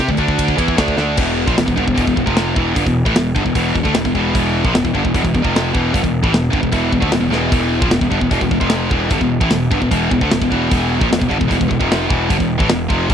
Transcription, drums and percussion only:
0.09 kick
0.17 kick, ride
0.28 kick
0.39 kick, ride
0.48 kick
0.58 kick, ride
0.68 kick
0.78 kick, snare, ride
0.88 kick
0.97 snare
1.17 kick, crash
1.48 kick
1.58 snare, open hi-hat
1.68 kick
1.78 kick
1.88 kick
1.98 kick, open hi-hat
2.07 kick
2.17 kick
2.27 kick
2.37 snare, open hi-hat
2.56 kick
2.76 kick, open hi-hat
2.86 kick
3.06 kick
3.16 snare, open hi-hat
3.36 kick
3.46 kick
3.55 kick, open hi-hat
3.75 kick
3.85 kick
3.95 snare, open hi-hat
4.05 kick
4.15 kick
4.35 kick, open hi-hat
4.65 kick
4.75 snare, open hi-hat
4.85 kick
4.95 kick
5.05 kick
5.14 kick, open hi-hat
5.25 kick
5.35 kick
5.45 kick
5.56 snare, open hi-hat
5.75 kick
5.94 kick, open hi-hat
6.04 kick
6.24 kick
6.34 snare, open hi-hat
6.53 kick
6.63 kick
6.72 kick, open hi-hat
6.92 kick
7.02 kick
7.12 snare, open hi-hat
7.32 snare
7.52 kick, open hi-hat
7.82 kick
7.91 snare, open hi-hat
8.01 kick
8.12 kick
8.21 kick
8.31 kick, open hi-hat
8.41 kick
8.51 kick
8.61 kick
8.70 snare, open hi-hat
8.91 kick
9.10 kick, open hi-hat
9.21 kick
9.41 kick
9.51 snare, open hi-hat
9.71 kick
9.82 kick
9.91 kick, open hi-hat
10.11 kick
10.21 kick
10.31 snare, open hi-hat
10.42 kick
10.52 kick
10.71 kick, open hi-hat
11.01 kick
11.13 snare, open hi-hat
11.22 kick
11.31 kick
11.41 kick
11.51 kick, open hi-hat
11.61 kick
11.71 kick
11.81 kick
11.92 snare, open hi-hat
12.10 kick
12.30 kick, open hi-hat
12.40 kick
12.60 kick
12.70 snare, open hi-hat
12.90 kick
13.10 kick

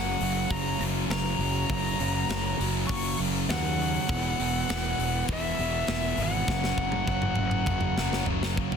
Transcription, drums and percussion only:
0.21 open hi-hat
0.51 kick, open hi-hat
0.81 open hi-hat
1.10 snare, open hi-hat
1.41 open hi-hat
1.70 kick, open hi-hat
2.00 open hi-hat
2.29 snare, open hi-hat
2.61 open hi-hat
2.89 kick, open hi-hat
3.20 open hi-hat
3.49 snare, open hi-hat
3.80 open hi-hat
4.09 kick, open hi-hat
4.40 open hi-hat
4.69 snare, open hi-hat
4.99 open hi-hat
5.28 kick, open hi-hat
5.58 open hi-hat
5.87 snare, open hi-hat
6.17 open hi-hat
6.48 kick, snare
6.64 snare
6.78 kick
6.92 high tom
7.07 kick
7.22 mid tom
7.36 mid tom
7.51 mid tom
7.66 kick, mid tom
7.81 mid tom
7.98 snare
8.13 snare
8.26 floor tom
8.43 snare
8.57 kick
8.72 floor tom

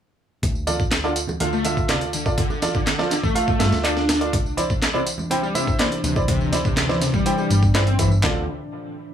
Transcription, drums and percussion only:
0.43 kick, closed hi-hat, tambourine, high bongo, high conga
0.55 tambourine
0.67 closed hi-hat, tambourine, high bongo, low conga
0.80 kick, tambourine, high conga
0.91 snare, clap, closed hi-hat, tambourine
1.04 tambourine, high bongo
1.16 closed hi-hat, tambourine
1.28 tambourine, high bongo, high conga, low conga
1.40 closed hi-hat, tambourine
1.53 tambourine
1.65 closed hi-hat, tambourine, high bongo, high conga
1.77 kick, tambourine
1.89 snare, clap, closed hi-hat, tambourine, high bongo
2.01 closed hi-hat, tambourine
2.13 closed hi-hat, tambourine
2.26 kick, tambourine, high bongo
2.38 kick, closed hi-hat, tambourine, high conga
2.50 tambourine, high bongo
2.62 snare, closed hi-hat, tambourine, low conga
2.74 kick, tambourine, high conga
2.87 snare, clap, closed hi-hat, tambourine, high bongo
2.99 snare, tambourine
3.11 snare, closed hi-hat, tambourine, high bongo
3.23 kick, tambourine, high conga, low conga
3.36 closed hi-hat, tambourine
3.48 kick, tambourine, high bongo
3.60 snare, closed hi-hat, tambourine, high conga
3.72 snare, tambourine, high bongo
3.85 clap, closed hi-hat, tambourine
3.97 snare, tambourine
4.09 snare, closed hi-hat, tambourine, high bongo
4.21 closed hi-hat, tambourine
4.33 kick, closed hi-hat, tambourine, high bongo, high conga
4.46 tambourine
4.57 closed hi-hat, tambourine, low conga
4.70 kick, tambourine, high bongo, high conga
4.82 snare, clap, closed hi-hat, tambourine
4.94 tambourine, high bongo
5.07 closed hi-hat, tambourine
5.18 tambourine, high conga, low conga
5.30 closed hi-hat, tambourine, high bongo
5.43 tambourine
5.55 closed hi-hat, tambourine, high bongo, high conga
5.67 kick, tambourine
5.79 snare, clap, closed hi-hat, tambourine
5.92 closed hi-hat, tambourine, high bongo
6.04 closed hi-hat, tambourine
6.16 kick, tambourine, high bongo
6.28 kick, closed hi-hat, tambourine, high conga
6.41 tambourine
6.52 snare, closed hi-hat, tambourine, high bongo, low conga
6.65 kick, tambourine, high conga
6.76 snare, clap, closed hi-hat, tambourine, high bongo
6.89 snare, tambourine
7.01 snare, closed hi-hat, tambourine
7.13 kick, tambourine, high bongo, high conga, low conga
7.26 closed hi-hat, tambourine
7.38 tambourine, high bongo
7.50 closed hi-hat, tambourine, high conga
7.63 kick, tambourine
7.74 snare, clap, closed hi-hat, tambourine, high bongo
7.87 closed hi-hat, tambourine
7.99 kick, closed hi-hat, tambourine, high bongo, low conga
8.12 tambourine
8.23 kick, snare, clap

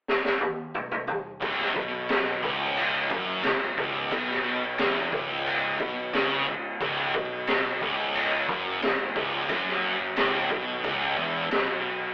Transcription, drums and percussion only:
0.08 snare
0.25 snare
0.41 high tom
0.74 mid tom
0.91 mid tom
1.07 floor tom
1.42 kick, crash
1.60 snare
1.76 kick
2.09 snare, crash
2.43 kick
2.77 crash
3.11 kick
3.43 snare, crash
3.78 kick
4.12 kick, crash
4.30 snare
4.78 snare, crash
5.12 kick
5.46 crash
5.80 kick
6.13 snare, crash
6.81 kick, crash
7.14 kick
7.47 snare, crash
7.81 kick
8.15 crash
8.49 kick
8.82 snare, crash
9.16 kick
9.49 kick, crash
9.68 snare
10.16 snare, crash
10.50 kick
10.84 kick, crash
11.51 snare, crash

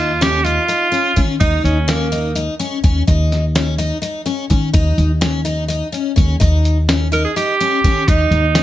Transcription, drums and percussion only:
0.22 snare, closed hi-hat
0.46 closed hi-hat
0.69 closed hi-hat
0.94 closed hi-hat
1.17 kick, closed hi-hat
1.41 kick, closed hi-hat
1.65 closed hi-hat
1.89 snare, closed hi-hat
2.13 closed hi-hat
2.36 closed hi-hat
2.61 closed hi-hat
2.84 kick, closed hi-hat
3.08 kick, closed hi-hat
3.32 snare, closed hi-hat
3.56 snare, closed hi-hat
3.79 closed hi-hat
4.03 closed hi-hat
4.26 closed hi-hat
4.51 kick, closed hi-hat
4.74 kick, closed hi-hat
4.98 closed hi-hat
5.22 snare, closed hi-hat
5.46 closed hi-hat
5.70 closed hi-hat
5.94 closed hi-hat
6.17 kick, closed hi-hat
6.41 kick, closed hi-hat
6.65 closed hi-hat
6.89 snare, closed hi-hat
7.13 closed hi-hat
7.37 closed hi-hat
7.61 closed hi-hat
7.84 kick, snare, closed hi-hat
8.08 kick, closed hi-hat
8.32 closed hi-hat
8.55 snare, closed hi-hat

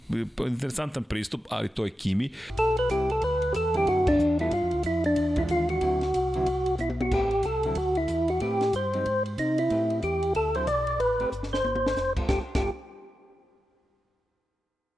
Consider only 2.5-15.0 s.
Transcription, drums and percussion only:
2.57 kick, ride
2.77 ride
2.89 kick, hi-hat pedal, ride
3.10 ride
3.22 kick, ride
3.42 ride
3.54 kick, hi-hat pedal, ride
3.74 ride
3.87 kick, ride
4.07 kick, crash
4.19 hi-hat pedal
4.39 ride
4.51 kick, ride
4.71 ride
4.83 kick, hi-hat pedal, ride
5.04 ride
5.16 kick, ride
5.36 kick, ride
5.48 kick, hi-hat pedal, ride
5.69 ride
5.81 kick, ride
6.01 snare, ride
6.14 kick, hi-hat pedal, ride
6.34 ride
6.46 kick, ride
6.66 ride
6.78 hi-hat pedal, high tom
6.90 high tom
7.01 high tom
7.12 kick, crash
7.31 ride
7.43 kick, hi-hat pedal, ride
7.63 ride
7.75 kick, ride
7.95 ride
8.08 kick, hi-hat pedal, ride
8.28 ride
8.40 kick, ride
8.61 snare, ride
8.73 kick, hi-hat pedal, ride
8.93 ride
9.06 kick, ride
9.26 ride
9.38 kick, hi-hat pedal, ride
9.58 ride
9.70 kick, ride
9.90 ride
10.02 kick, hi-hat pedal, ride
10.23 ride
10.35 kick, ride
10.55 ride
10.67 kick, hi-hat pedal, ride
10.87 ride
11.00 kick, ride
11.20 ride
11.32 hi-hat pedal
11.43 snare
11.54 snare
11.65 high tom
11.75 high tom
11.86 snare
11.96 snare, hi-hat pedal
12.17 kick, crash
12.29 kick, snare
12.55 kick, snare, crash

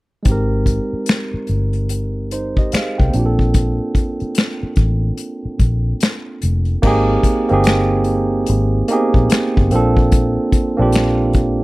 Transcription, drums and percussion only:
0.25 kick, closed hi-hat
0.66 kick, closed hi-hat
1.06 finger snap, snare, closed hi-hat
1.47 closed hi-hat
1.73 closed hi-hat
1.89 closed hi-hat
2.31 closed hi-hat
2.57 kick
2.72 finger snap, snare, closed hi-hat
3.00 kick
3.13 closed hi-hat
3.39 kick
3.54 kick, closed hi-hat
3.95 kick, closed hi-hat
4.20 closed hi-hat
4.35 finger snap, snare, closed hi-hat
4.76 kick, closed hi-hat
5.17 closed hi-hat
5.59 kick, closed hi-hat
6.00 finger snap, snare, closed hi-hat
6.42 closed hi-hat
6.65 closed hi-hat
6.83 kick, crash
7.23 kick, closed hi-hat
7.49 closed hi-hat
7.64 finger snap, snare, closed hi-hat
8.04 closed hi-hat
8.46 closed hi-hat
8.88 closed hi-hat
9.14 kick
9.30 finger snap, snare, closed hi-hat
9.57 kick
9.71 closed hi-hat
9.97 kick
10.12 kick, closed hi-hat
10.52 kick, closed hi-hat
10.92 finger snap, snare, closed hi-hat
11.33 kick, closed hi-hat

